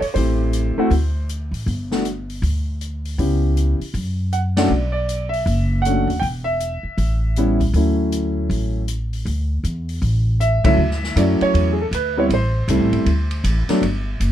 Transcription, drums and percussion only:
0.02 open hi-hat
0.15 kick, open hi-hat
0.53 closed hi-hat
0.91 kick, open hi-hat
1.29 closed hi-hat
1.54 open hi-hat
1.67 kick, open hi-hat
1.91 snare
2.05 closed hi-hat
2.30 open hi-hat
2.43 kick, open hi-hat
2.81 closed hi-hat
3.05 open hi-hat
3.19 kick, open hi-hat
3.57 closed hi-hat
3.81 open hi-hat
3.94 kick, open hi-hat
4.33 closed hi-hat
4.57 snare, ride
5.09 closed hi-hat
5.33 open hi-hat
5.46 kick, open hi-hat
5.85 closed hi-hat
6.10 open hi-hat
6.22 kick, open hi-hat
6.60 closed hi-hat
6.98 kick, open hi-hat
7.36 closed hi-hat
7.60 kick, open hi-hat
7.74 kick, open hi-hat
8.12 closed hi-hat
8.50 kick, open hi-hat
8.88 closed hi-hat
9.13 open hi-hat
9.26 kick, open hi-hat
9.64 closed hi-hat
9.89 open hi-hat
10.02 kick, open hi-hat
10.41 closed hi-hat
10.65 kick, ride
10.91 snare
11.04 snare
11.16 kick, hi-hat pedal, ride
11.41 ride
11.54 kick, ride
11.92 kick, hi-hat pedal, ride
12.30 kick, ride
12.68 kick, hi-hat pedal, ride
12.93 ride
13.06 kick, ride
13.31 ride
13.44 kick, hi-hat pedal, ride
13.69 snare, ride
13.82 kick, ride
14.20 kick, hi-hat pedal, ride

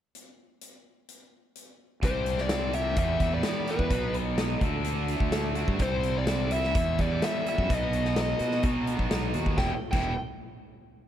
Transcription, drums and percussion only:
0.15 closed hi-hat
0.61 closed hi-hat
1.09 closed hi-hat
1.56 closed hi-hat
2.03 kick, closed hi-hat
2.26 closed hi-hat
2.38 snare
2.49 snare, closed hi-hat
2.73 closed hi-hat
2.96 kick, closed hi-hat
3.20 kick, closed hi-hat
3.43 snare, closed hi-hat
3.67 closed hi-hat
3.79 kick
3.90 kick, closed hi-hat
4.14 closed hi-hat
4.38 snare, closed hi-hat
4.61 kick, closed hi-hat
4.84 closed hi-hat
5.08 closed hi-hat
5.20 kick
5.32 snare, closed hi-hat
5.55 closed hi-hat
5.68 kick
5.79 kick, closed hi-hat
6.03 closed hi-hat
6.27 snare, closed hi-hat
6.51 closed hi-hat
6.64 snare
6.75 kick, closed hi-hat
6.98 kick, closed hi-hat
7.22 snare, closed hi-hat
7.46 closed hi-hat
7.58 kick
7.70 kick, closed hi-hat
7.93 closed hi-hat
8.05 snare
8.16 snare, closed hi-hat
8.39 closed hi-hat
8.51 snare
8.63 kick, closed hi-hat
8.87 closed hi-hat
8.99 kick
9.11 snare, closed hi-hat
9.34 closed hi-hat
9.46 kick
9.58 kick, snare
9.93 kick, crash

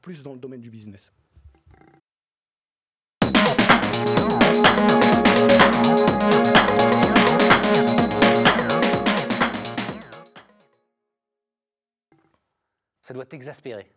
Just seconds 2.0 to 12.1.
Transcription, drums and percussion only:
3.22 kick, closed hi-hat, tambourine
3.35 snare, closed hi-hat, tambourine
3.46 cross-stick, open hi-hat
3.59 snare, closed hi-hat, tambourine
3.69 kick, clap, closed hi-hat, tambourine
3.82 snare, closed hi-hat, tambourine
3.93 open hi-hat
4.07 tambourine
4.17 kick, cross-stick, closed hi-hat, tambourine
4.30 closed hi-hat, tambourine
4.41 snare, open hi-hat
4.54 tambourine
4.65 kick, clap, closed hi-hat, tambourine
4.78 cross-stick, closed hi-hat, tambourine
4.89 open hi-hat
5.01 cross-stick, snare, closed hi-hat, tambourine
5.12 kick, closed hi-hat, tambourine
5.25 snare, closed hi-hat, tambourine
5.36 cross-stick, open hi-hat
5.49 snare, closed hi-hat, tambourine
5.60 kick, clap, closed hi-hat, tambourine
5.73 snare, closed hi-hat, tambourine
5.84 open hi-hat
5.97 tambourine
6.08 kick, cross-stick, closed hi-hat, tambourine
6.21 closed hi-hat, tambourine
6.31 open hi-hat
6.45 tambourine
6.55 kick, clap, closed hi-hat, tambourine
6.68 cross-stick, closed hi-hat, tambourine
6.79 open hi-hat
6.92 cross-stick, closed hi-hat, tambourine
7.03 kick, closed hi-hat, tambourine
7.16 snare, closed hi-hat, tambourine
7.27 cross-stick, open hi-hat
7.40 snare, closed hi-hat, tambourine
7.50 kick, clap, closed hi-hat, tambourine
7.63 snare, closed hi-hat, tambourine
7.74 open hi-hat
7.88 tambourine
7.98 kick, cross-stick, closed hi-hat, tambourine
8.11 closed hi-hat, tambourine
8.22 snare, open hi-hat
8.35 tambourine
8.46 kick, clap, closed hi-hat, tambourine
8.59 cross-stick, closed hi-hat, tambourine
8.70 open hi-hat
8.82 cross-stick, snare, closed hi-hat, tambourine
8.93 kick, closed hi-hat, tambourine
9.06 snare, clap, closed hi-hat, tambourine
9.17 cross-stick, open hi-hat
9.30 snare, tambourine
9.41 kick, cross-stick, clap, closed hi-hat, tambourine
9.54 snare, closed hi-hat, tambourine
9.65 open hi-hat
9.78 snare, tambourine
9.89 kick, cross-stick, closed hi-hat, tambourine
10.01 closed hi-hat, tambourine
10.12 open hi-hat
10.26 tambourine
10.36 kick, clap, closed hi-hat, tambourine
10.49 cross-stick, closed hi-hat, tambourine
10.60 open hi-hat
10.73 cross-stick, closed hi-hat, tambourine

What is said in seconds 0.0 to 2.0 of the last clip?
plus dans le domaine du business.